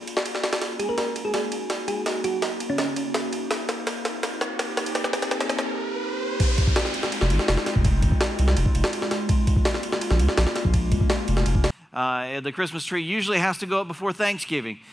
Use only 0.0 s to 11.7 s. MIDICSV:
0, 0, Header, 1, 7, 480
1, 0, Start_track
1, 0, Key_signature, -4, "minor"
1, 0, Tempo, 361446
1, 819, Time_signature, 4, 2, 24, 8
1, 15546, End_track
2, 0, Start_track
2, 0, Title_t, "Synth pluck"
2, 0, Program_c, 0, 84
2, 1054, Note_on_c, 0, 68, 91
2, 1154, Note_off_c, 0, 68, 0
2, 1180, Note_on_c, 0, 70, 89
2, 1256, Note_off_c, 0, 70, 0
2, 1298, Note_on_c, 0, 70, 77
2, 1376, Note_off_c, 0, 70, 0
2, 1657, Note_on_c, 0, 68, 90
2, 1735, Note_off_c, 0, 68, 0
2, 1776, Note_on_c, 0, 68, 76
2, 1855, Note_off_c, 0, 68, 0
2, 2495, Note_on_c, 0, 68, 88
2, 2859, Note_off_c, 0, 68, 0
2, 2976, Note_on_c, 0, 66, 88
2, 3266, Note_off_c, 0, 66, 0
2, 3580, Note_on_c, 0, 61, 89
2, 3656, Note_off_c, 0, 61, 0
2, 3701, Note_on_c, 0, 61, 77
2, 3778, Note_off_c, 0, 61, 0
2, 15546, End_track
3, 0, Start_track
3, 0, Title_t, "Ambient pad"
3, 0, Program_c, 1, 92
3, 0, Note_on_c, 1, 58, 77
3, 0, Note_on_c, 1, 61, 73
3, 0, Note_on_c, 1, 65, 72
3, 0, Note_on_c, 1, 68, 84
3, 764, Note_off_c, 1, 65, 0
3, 765, Note_off_c, 1, 68, 0
3, 822, Note_on_c, 1, 63, 75
3, 822, Note_on_c, 1, 66, 85
3, 4604, Note_off_c, 1, 61, 0
3, 4622, Note_off_c, 1, 66, 0
3, 4658, Note_on_c, 1, 60, 72
3, 4659, Note_on_c, 1, 67, 91
3, 8445, Note_off_c, 1, 58, 0
3, 8448, Note_off_c, 1, 63, 0
3, 8460, Note_off_c, 1, 60, 0
3, 8461, Note_off_c, 1, 67, 0
3, 8500, Note_on_c, 1, 65, 89
3, 8501, Note_on_c, 1, 56, 81
3, 8501, Note_on_c, 1, 60, 76
3, 8502, Note_on_c, 1, 63, 74
3, 12302, Note_off_c, 1, 60, 0
3, 12302, Note_off_c, 1, 63, 0
3, 12336, Note_on_c, 1, 58, 74
3, 12336, Note_on_c, 1, 61, 73
3, 15546, Note_off_c, 1, 56, 0
3, 15546, Note_off_c, 1, 58, 0
3, 15546, Note_off_c, 1, 61, 0
3, 15546, Note_off_c, 1, 65, 0
3, 15546, End_track
4, 0, Start_track
4, 0, Title_t, "Sub bass"
4, 0, Program_c, 2, 38
4, 9578, Note_on_c, 2, 29, 98
4, 9698, Note_on_c, 2, 32, 100
4, 9718, Note_off_c, 2, 29, 0
4, 9808, Note_off_c, 2, 32, 0
4, 9937, Note_on_c, 2, 29, 88
4, 10047, Note_off_c, 2, 29, 0
4, 10299, Note_on_c, 2, 29, 98
4, 10657, Note_on_c, 2, 32, 78
4, 10677, Note_off_c, 2, 29, 0
4, 10767, Note_off_c, 2, 32, 0
4, 11138, Note_on_c, 2, 36, 79
4, 11355, Note_off_c, 2, 36, 0
4, 11378, Note_on_c, 2, 29, 80
4, 11488, Note_off_c, 2, 29, 0
4, 11616, Note_on_c, 2, 29, 85
4, 11727, Note_off_c, 2, 29, 0
4, 13418, Note_on_c, 2, 34, 99
4, 13536, Note_on_c, 2, 37, 99
4, 13556, Note_off_c, 2, 34, 0
4, 13647, Note_off_c, 2, 37, 0
4, 13775, Note_on_c, 2, 34, 89
4, 13886, Note_off_c, 2, 34, 0
4, 14138, Note_on_c, 2, 34, 99
4, 14496, Note_on_c, 2, 37, 80
4, 14516, Note_off_c, 2, 34, 0
4, 14607, Note_off_c, 2, 37, 0
4, 14975, Note_on_c, 2, 29, 82
4, 15194, Note_off_c, 2, 29, 0
4, 15214, Note_on_c, 2, 29, 81
4, 15546, Note_off_c, 2, 29, 0
4, 15546, End_track
5, 0, Start_track
5, 0, Title_t, "Downlifter"
5, 0, Program_c, 3, 103
5, 8499, Note_on_c, 3, 60, 72
5, 12339, Note_off_c, 3, 60, 0
5, 15546, End_track
6, 0, Start_track
6, 0, Title_t, "Riser"
6, 0, Program_c, 4, 103
6, 818, Note_on_c, 4, 60, 74
6, 8499, Note_off_c, 4, 60, 0
6, 15546, End_track
7, 0, Start_track
7, 0, Title_t, "Drums"
7, 99, Note_on_c, 9, 51, 68
7, 221, Note_on_c, 9, 38, 116
7, 232, Note_off_c, 9, 51, 0
7, 339, Note_on_c, 9, 51, 86
7, 354, Note_off_c, 9, 38, 0
7, 460, Note_on_c, 9, 38, 42
7, 471, Note_off_c, 9, 51, 0
7, 577, Note_off_c, 9, 38, 0
7, 577, Note_on_c, 9, 38, 103
7, 577, Note_on_c, 9, 51, 76
7, 699, Note_off_c, 9, 38, 0
7, 699, Note_off_c, 9, 51, 0
7, 699, Note_on_c, 9, 38, 102
7, 699, Note_on_c, 9, 51, 75
7, 816, Note_off_c, 9, 38, 0
7, 816, Note_off_c, 9, 51, 0
7, 816, Note_on_c, 9, 38, 48
7, 816, Note_on_c, 9, 51, 88
7, 949, Note_off_c, 9, 38, 0
7, 949, Note_off_c, 9, 51, 0
7, 1057, Note_on_c, 9, 51, 66
7, 1189, Note_off_c, 9, 51, 0
7, 1297, Note_on_c, 9, 38, 49
7, 1297, Note_on_c, 9, 51, 84
7, 1430, Note_off_c, 9, 38, 0
7, 1430, Note_off_c, 9, 51, 0
7, 1538, Note_on_c, 9, 51, 66
7, 1671, Note_off_c, 9, 51, 0
7, 1776, Note_on_c, 9, 38, 49
7, 1776, Note_on_c, 9, 51, 82
7, 1909, Note_off_c, 9, 38, 0
7, 1909, Note_off_c, 9, 51, 0
7, 2016, Note_on_c, 9, 51, 67
7, 2148, Note_off_c, 9, 51, 0
7, 2255, Note_on_c, 9, 38, 53
7, 2255, Note_on_c, 9, 51, 86
7, 2388, Note_off_c, 9, 38, 0
7, 2388, Note_off_c, 9, 51, 0
7, 2496, Note_on_c, 9, 51, 69
7, 2628, Note_off_c, 9, 51, 0
7, 2735, Note_on_c, 9, 38, 58
7, 2735, Note_on_c, 9, 51, 89
7, 2868, Note_off_c, 9, 38, 0
7, 2868, Note_off_c, 9, 51, 0
7, 2977, Note_on_c, 9, 51, 69
7, 3109, Note_off_c, 9, 51, 0
7, 3217, Note_on_c, 9, 38, 59
7, 3217, Note_on_c, 9, 51, 89
7, 3350, Note_off_c, 9, 38, 0
7, 3350, Note_off_c, 9, 51, 0
7, 3457, Note_on_c, 9, 51, 66
7, 3590, Note_off_c, 9, 51, 0
7, 3695, Note_on_c, 9, 38, 65
7, 3695, Note_on_c, 9, 51, 87
7, 3828, Note_off_c, 9, 38, 0
7, 3828, Note_off_c, 9, 51, 0
7, 3937, Note_on_c, 9, 51, 69
7, 4069, Note_off_c, 9, 51, 0
7, 4175, Note_on_c, 9, 38, 70
7, 4175, Note_on_c, 9, 51, 87
7, 4308, Note_off_c, 9, 38, 0
7, 4308, Note_off_c, 9, 51, 0
7, 4417, Note_on_c, 9, 51, 69
7, 4550, Note_off_c, 9, 51, 0
7, 4656, Note_on_c, 9, 38, 75
7, 4656, Note_on_c, 9, 51, 88
7, 4789, Note_off_c, 9, 38, 0
7, 4789, Note_off_c, 9, 51, 0
7, 4896, Note_on_c, 9, 38, 79
7, 4896, Note_on_c, 9, 51, 70
7, 5029, Note_off_c, 9, 38, 0
7, 5029, Note_off_c, 9, 51, 0
7, 5137, Note_on_c, 9, 38, 77
7, 5137, Note_on_c, 9, 51, 86
7, 5270, Note_off_c, 9, 38, 0
7, 5270, Note_off_c, 9, 51, 0
7, 5379, Note_on_c, 9, 38, 77
7, 5379, Note_on_c, 9, 51, 69
7, 5511, Note_off_c, 9, 38, 0
7, 5511, Note_off_c, 9, 51, 0
7, 5619, Note_on_c, 9, 38, 80
7, 5619, Note_on_c, 9, 51, 85
7, 5752, Note_off_c, 9, 38, 0
7, 5752, Note_off_c, 9, 51, 0
7, 5858, Note_on_c, 9, 38, 87
7, 5991, Note_off_c, 9, 38, 0
7, 6099, Note_on_c, 9, 38, 87
7, 6099, Note_on_c, 9, 51, 87
7, 6232, Note_off_c, 9, 38, 0
7, 6232, Note_off_c, 9, 51, 0
7, 6338, Note_on_c, 9, 38, 89
7, 6338, Note_on_c, 9, 51, 82
7, 6459, Note_off_c, 9, 51, 0
7, 6459, Note_on_c, 9, 51, 79
7, 6471, Note_off_c, 9, 38, 0
7, 6575, Note_off_c, 9, 51, 0
7, 6575, Note_on_c, 9, 38, 94
7, 6575, Note_on_c, 9, 51, 81
7, 6697, Note_off_c, 9, 38, 0
7, 6697, Note_on_c, 9, 38, 81
7, 6708, Note_off_c, 9, 51, 0
7, 6816, Note_off_c, 9, 38, 0
7, 6816, Note_on_c, 9, 38, 99
7, 6816, Note_on_c, 9, 51, 81
7, 6937, Note_off_c, 9, 38, 0
7, 6937, Note_off_c, 9, 51, 0
7, 6937, Note_on_c, 9, 38, 85
7, 6937, Note_on_c, 9, 51, 80
7, 7055, Note_off_c, 9, 38, 0
7, 7055, Note_off_c, 9, 51, 0
7, 7055, Note_on_c, 9, 38, 96
7, 7055, Note_on_c, 9, 51, 80
7, 7178, Note_off_c, 9, 38, 0
7, 7178, Note_off_c, 9, 51, 0
7, 7178, Note_on_c, 9, 38, 85
7, 7178, Note_on_c, 9, 51, 78
7, 7296, Note_off_c, 9, 38, 0
7, 7296, Note_off_c, 9, 51, 0
7, 7296, Note_on_c, 9, 38, 96
7, 7296, Note_on_c, 9, 51, 60
7, 7417, Note_off_c, 9, 38, 0
7, 7417, Note_on_c, 9, 38, 88
7, 7429, Note_off_c, 9, 51, 0
7, 7550, Note_off_c, 9, 38, 0
7, 8498, Note_on_c, 9, 36, 110
7, 8498, Note_on_c, 9, 51, 87
7, 8631, Note_off_c, 9, 36, 0
7, 8631, Note_off_c, 9, 51, 0
7, 8737, Note_on_c, 9, 51, 69
7, 8738, Note_on_c, 9, 36, 97
7, 8859, Note_off_c, 9, 36, 0
7, 8859, Note_on_c, 9, 36, 100
7, 8870, Note_off_c, 9, 51, 0
7, 8977, Note_on_c, 9, 38, 116
7, 8977, Note_on_c, 9, 51, 88
7, 8992, Note_off_c, 9, 36, 0
7, 9098, Note_off_c, 9, 38, 0
7, 9098, Note_on_c, 9, 38, 37
7, 9110, Note_off_c, 9, 51, 0
7, 9217, Note_on_c, 9, 51, 66
7, 9231, Note_off_c, 9, 38, 0
7, 9338, Note_on_c, 9, 38, 54
7, 9350, Note_off_c, 9, 51, 0
7, 9457, Note_on_c, 9, 51, 86
7, 9470, Note_off_c, 9, 38, 0
7, 9579, Note_on_c, 9, 38, 49
7, 9590, Note_off_c, 9, 51, 0
7, 9697, Note_on_c, 9, 51, 69
7, 9712, Note_off_c, 9, 38, 0
7, 9818, Note_on_c, 9, 38, 44
7, 9829, Note_off_c, 9, 51, 0
7, 9937, Note_off_c, 9, 38, 0
7, 9937, Note_on_c, 9, 38, 117
7, 9937, Note_on_c, 9, 51, 86
7, 10058, Note_off_c, 9, 38, 0
7, 10058, Note_on_c, 9, 38, 47
7, 10069, Note_off_c, 9, 51, 0
7, 10177, Note_off_c, 9, 38, 0
7, 10177, Note_on_c, 9, 38, 39
7, 10177, Note_on_c, 9, 51, 69
7, 10299, Note_on_c, 9, 36, 94
7, 10310, Note_off_c, 9, 38, 0
7, 10310, Note_off_c, 9, 51, 0
7, 10417, Note_off_c, 9, 36, 0
7, 10417, Note_on_c, 9, 36, 113
7, 10418, Note_on_c, 9, 51, 89
7, 10550, Note_off_c, 9, 36, 0
7, 10551, Note_off_c, 9, 51, 0
7, 10657, Note_on_c, 9, 36, 100
7, 10657, Note_on_c, 9, 51, 70
7, 10779, Note_off_c, 9, 36, 0
7, 10779, Note_on_c, 9, 36, 101
7, 10789, Note_off_c, 9, 51, 0
7, 10898, Note_on_c, 9, 38, 115
7, 10898, Note_on_c, 9, 51, 88
7, 10912, Note_off_c, 9, 36, 0
7, 11030, Note_off_c, 9, 38, 0
7, 11030, Note_off_c, 9, 51, 0
7, 11139, Note_on_c, 9, 51, 70
7, 11258, Note_on_c, 9, 38, 51
7, 11272, Note_off_c, 9, 51, 0
7, 11376, Note_on_c, 9, 51, 84
7, 11391, Note_off_c, 9, 38, 0
7, 11499, Note_on_c, 9, 36, 96
7, 11509, Note_off_c, 9, 51, 0
7, 11618, Note_on_c, 9, 51, 69
7, 11632, Note_off_c, 9, 36, 0
7, 11738, Note_on_c, 9, 38, 115
7, 11751, Note_off_c, 9, 51, 0
7, 11858, Note_on_c, 9, 51, 85
7, 11871, Note_off_c, 9, 38, 0
7, 11981, Note_on_c, 9, 38, 43
7, 11991, Note_off_c, 9, 51, 0
7, 12099, Note_off_c, 9, 38, 0
7, 12099, Note_on_c, 9, 38, 50
7, 12099, Note_on_c, 9, 51, 70
7, 12232, Note_off_c, 9, 38, 0
7, 12232, Note_off_c, 9, 51, 0
7, 12337, Note_on_c, 9, 51, 90
7, 12338, Note_on_c, 9, 36, 114
7, 12470, Note_off_c, 9, 51, 0
7, 12471, Note_off_c, 9, 36, 0
7, 12578, Note_on_c, 9, 36, 98
7, 12579, Note_on_c, 9, 51, 71
7, 12699, Note_off_c, 9, 36, 0
7, 12699, Note_on_c, 9, 36, 96
7, 12712, Note_off_c, 9, 51, 0
7, 12818, Note_on_c, 9, 38, 114
7, 12818, Note_on_c, 9, 51, 89
7, 12832, Note_off_c, 9, 36, 0
7, 12940, Note_off_c, 9, 38, 0
7, 12940, Note_on_c, 9, 38, 37
7, 12951, Note_off_c, 9, 51, 0
7, 13056, Note_on_c, 9, 51, 67
7, 13072, Note_off_c, 9, 38, 0
7, 13180, Note_on_c, 9, 38, 53
7, 13189, Note_off_c, 9, 51, 0
7, 13299, Note_on_c, 9, 51, 87
7, 13312, Note_off_c, 9, 38, 0
7, 13420, Note_on_c, 9, 38, 49
7, 13431, Note_off_c, 9, 51, 0
7, 13539, Note_on_c, 9, 51, 70
7, 13553, Note_off_c, 9, 38, 0
7, 13659, Note_on_c, 9, 38, 44
7, 13672, Note_off_c, 9, 51, 0
7, 13778, Note_off_c, 9, 38, 0
7, 13778, Note_on_c, 9, 38, 114
7, 13778, Note_on_c, 9, 51, 89
7, 13900, Note_off_c, 9, 38, 0
7, 13900, Note_on_c, 9, 38, 47
7, 13911, Note_off_c, 9, 51, 0
7, 14018, Note_off_c, 9, 38, 0
7, 14018, Note_on_c, 9, 38, 38
7, 14018, Note_on_c, 9, 51, 69
7, 14138, Note_on_c, 9, 36, 94
7, 14151, Note_off_c, 9, 38, 0
7, 14151, Note_off_c, 9, 51, 0
7, 14257, Note_off_c, 9, 36, 0
7, 14257, Note_on_c, 9, 36, 114
7, 14258, Note_on_c, 9, 51, 91
7, 14390, Note_off_c, 9, 36, 0
7, 14390, Note_off_c, 9, 51, 0
7, 14496, Note_on_c, 9, 51, 70
7, 14497, Note_on_c, 9, 36, 99
7, 14618, Note_off_c, 9, 36, 0
7, 14618, Note_on_c, 9, 36, 102
7, 14629, Note_off_c, 9, 51, 0
7, 14736, Note_on_c, 9, 38, 116
7, 14736, Note_on_c, 9, 51, 87
7, 14751, Note_off_c, 9, 36, 0
7, 14869, Note_off_c, 9, 38, 0
7, 14869, Note_off_c, 9, 51, 0
7, 14977, Note_on_c, 9, 51, 68
7, 15097, Note_on_c, 9, 38, 51
7, 15110, Note_off_c, 9, 51, 0
7, 15216, Note_on_c, 9, 51, 83
7, 15229, Note_off_c, 9, 38, 0
7, 15338, Note_on_c, 9, 36, 96
7, 15349, Note_off_c, 9, 51, 0
7, 15457, Note_on_c, 9, 38, 103
7, 15457, Note_on_c, 9, 51, 78
7, 15471, Note_off_c, 9, 36, 0
7, 15546, Note_off_c, 9, 38, 0
7, 15546, Note_off_c, 9, 51, 0
7, 15546, End_track
0, 0, End_of_file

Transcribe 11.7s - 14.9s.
Uh, the Christmas tree usually has to go up before Thanksgiving.